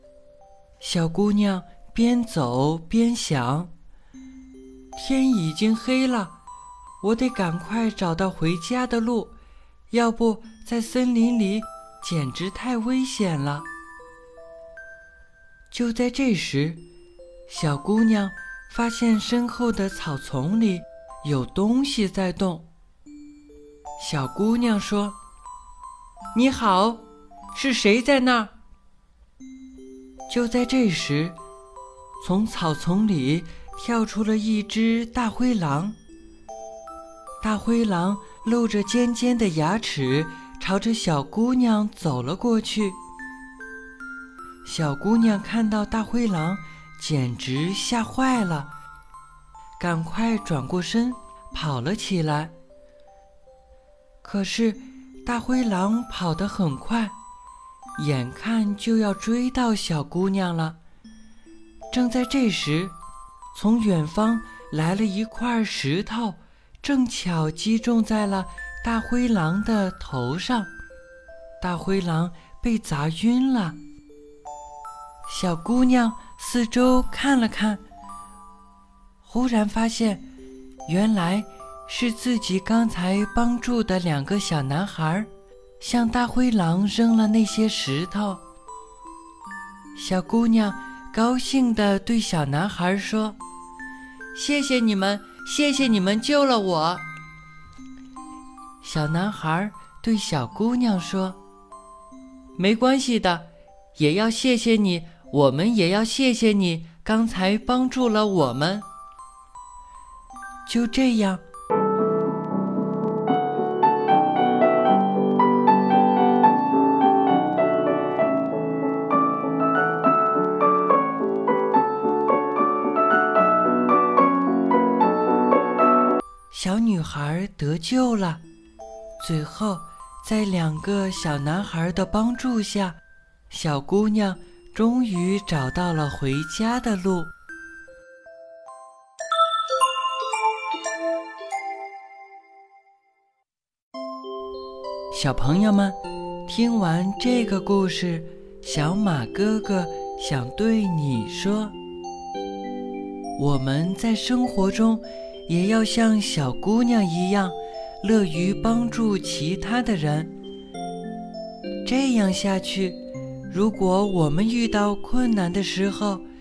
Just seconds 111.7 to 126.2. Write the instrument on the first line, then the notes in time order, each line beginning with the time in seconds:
grand piano
111.71 C1 C2 A4
111.98 E3 A3 E4
112.26 E3 A3 E4
112.50 C1 C2
112.75 E3 A3 E4
113.02 E3 A3 E4
113.27 D1 D2 F#5
113.57 D3 A3 F#4
113.83 D3 A3 F#4 A5
114.08 B0 B1 G5
114.36 D3 B3 F#4 F#5
114.61 D3 B3 F#4 E5
114.85 G1 G2 G5
115.15 D3 B3 G4
115.39 D3 B3 G4 B5
115.67 G1 G2 A5
115.90 D3 B3 G4 G5
116.17 D3 B3 G4 F#5
116.43 A0 A1 A5
116.71 C#3 A3 G4
117.01 C#3 A3 G4 G5
117.27 B0 B1 F#5
117.58 D3 D4 F#4 E5
117.86 D3 D4 F#4 D5
118.19 A0 A1 E5
118.51 E3 C#4 A4
118.81 E3 C#4 A4
119.11 A0 A1 D5 D6
119.42 E3 C#4 A4
119.60 E5 E6
119.75 E3 C#4 A4 F#5 F#6
120.04 D2 E5 E6
120.34 F#3 D4 A4
120.61 F#3 D4 A4 D5 D6
120.90 A1 C#5 C#6
121.19 A3 E4 G4
121.47 A3 E4 G4 B4 B5
121.74 D2 A4 A5
122.03 A3 D4 F#4
122.28 A3 D4 F#4 C#5 C#6
122.56 A3 D4 F#4 D5 D6
122.83 A3 D4 F#4
122.96 E5 E6
123.10 A3 D4 F#4 F#5 F#6
123.35 B1 E5 E6
123.64 B3 D4 F#4
123.89 B3 D4 F#4 D5 D6
124.17 F#2 C#5 C#6
124.46 A#3 E4 F#4
124.71 A#3 E4 F#4 B4 B5
125.00 B1 A4 A5
125.26 B3 D4 F#4
125.51 B3 D4 F#4 C#5 C#6
125.78 B3 D4 F#4 E5 E6
126.07 B3 D4 F#4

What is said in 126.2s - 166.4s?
小女孩得救了。最后，在两个小男孩的帮助下，小姑娘。终于找到了回家的路。小朋友们，听完这个故事，小马哥哥想对你说：我们在生活中也要像小姑娘一样，乐于帮助其他的人。这样下去。如果我们遇到困难的时候，